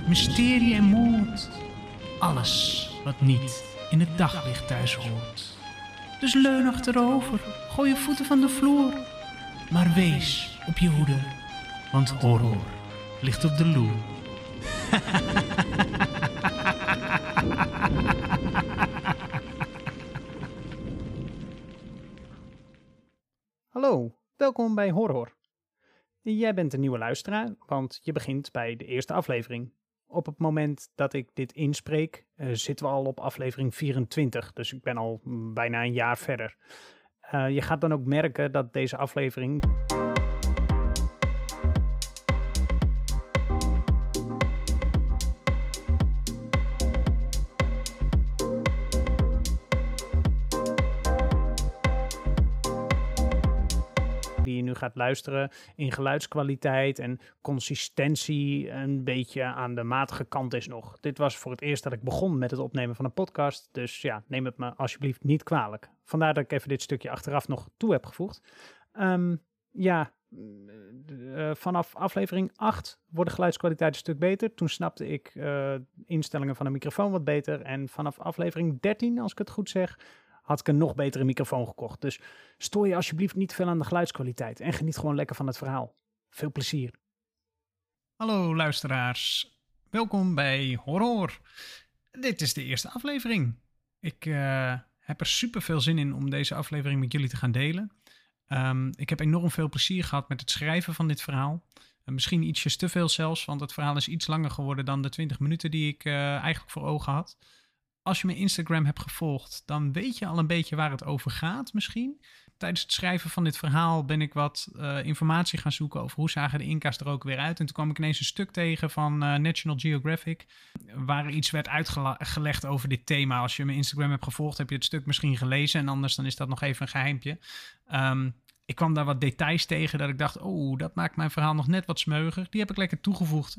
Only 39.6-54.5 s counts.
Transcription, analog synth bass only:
X:1
M:4/4
L:1/16
Q:"Swing 16ths" 1/4=113
K:Cm
V:1 name="Analog synth bass" clef=bass
C,, z4 z C,, B,,, z C,, B,,, z4 E,, | z6 C,, B,,, z2 G,,, z2 E,, B,,, z | C,, z4 z C,, B,,, z C,, B,,, z4 E,, | z6 C,, B,,, z2 G,,, z4 G,,, |
C,, z4 z C,, B,,, z C,, B,,, z4 E,, | z6 C,, B,,, z2 G,,, z4 G,,, | C,, z4 z C,, B,,, z C,, B,,, z4 E,, |]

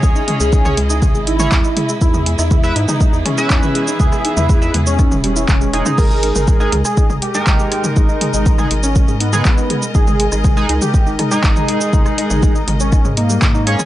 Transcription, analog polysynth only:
X:1
M:4/4
L:1/16
Q:1/4=121
K:G#m
V:1 name="Analog polysynth"
[CGc]4- [CGc] [CGc] z4 z [CGc] z4 | z4 z [EBe] z4 z [EBe]4- [EBe]- | [EBe]4- [EBe] [EBe] z8 [G,DG]2- | [G,DG]4- [G,DG] [G,DG] z4 z [G,DA]4- [G,DA]- |
[G,DA]4- [G,DA] [G,DG] z4 z [G,DG] z4 | z4 z [G,DG] z4 z [G,DG]4- [G,DG]- | [G,DG]4- [G,DG] z8 z [CGc]2 |]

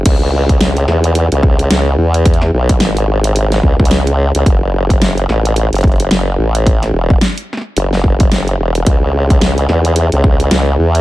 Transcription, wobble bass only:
X:1
M:4/4
L:1/16
Q:"Swing 16ths" 1/4=109
K:C#m
V:1 name="Wobble bass" clef=bass
C,,6 E,,3 C,,3 C,,2 E,,2- | E,,2 B,,,2 G,,,6 C,, C,,4 C,, | F,,,6 A,,,3 F,,,3 F,,,2 A,,,2- | A,,,2 E,,,2 z4 F,,,6 E,,,2 |
C,,6 E,,3 C,,3 C,,2 E,,2 |]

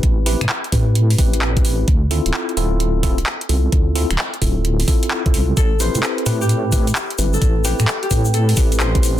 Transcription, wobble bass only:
X:1
M:4/4
L:1/16
Q:"Swing 16ths" 1/4=130
K:Am
V:1 name="Wobble bass" clef=bass
A,,,3 A,, z2 A,,4 A,,,6 | D,,3 D,,, z2 D,,,6 z2 C,,2 | D,,3 D,,, z2 D,,,4 z4 C,,2 | A,,,3 A,, z2 A,,6 z2 G,,,2 |
A,,,3 A,, z2 A,,4 A,,,6 |]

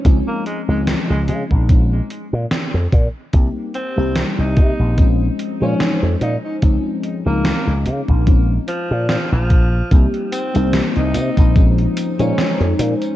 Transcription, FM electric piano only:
X:1
M:4/4
L:1/16
Q:"Swing 16ths" 1/4=73
K:Bbdor
V:1 name="FM electric piano"
[F,A,CDE]3 [F,A,CDE]4- [F,A,CDE] [F,A,CDE] z6 z | [G,B,CEG]3 [G,B,CEG]4- [G,B,CEG] [F,A,CDE]3 [F,A,DEc]4- [F,A,DEc] | [F,A,CDE]3 [F,A,CDE]4- [F,A,CDE] [F,A,CDE] z6 z | [G,B,CEG]3 [G,B,CEG]4- [G,B,CEG] [F,A,CDE]3 [F,A,DEc]4- [F,A,DEc] |]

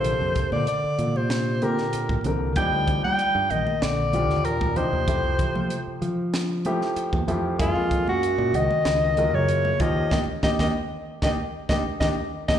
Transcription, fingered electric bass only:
X:1
M:4/4
L:1/16
Q:1/4=95
K:Eblyd
V:1 name="Fingered electric bass" clef=bass
B,,, F,, z B,, z2 B,,6 z A,,, C,,2 | E,, D,,2 z2 G,, B,,, z B,,,3 E,,4 E,, | F,, C,, z F, z2 F,6 z =E,, F,,2 | _G,, F,,2 z2 B,, _D,, z D,,3 G,,3 E,,2 |
E,, z E,, E,, z3 E,, z2 E,, z E,, z2 E,, |]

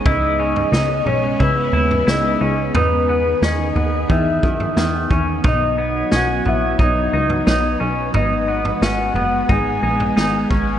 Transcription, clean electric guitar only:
X:1
M:4/4
L:1/8
Q:1/4=89
K:B
V:1 name="Clean electric guitar"
E C D C E E E C | D B, C B, D, D, D, C | D B, C B, D D D C | D B, C B, D D D C |]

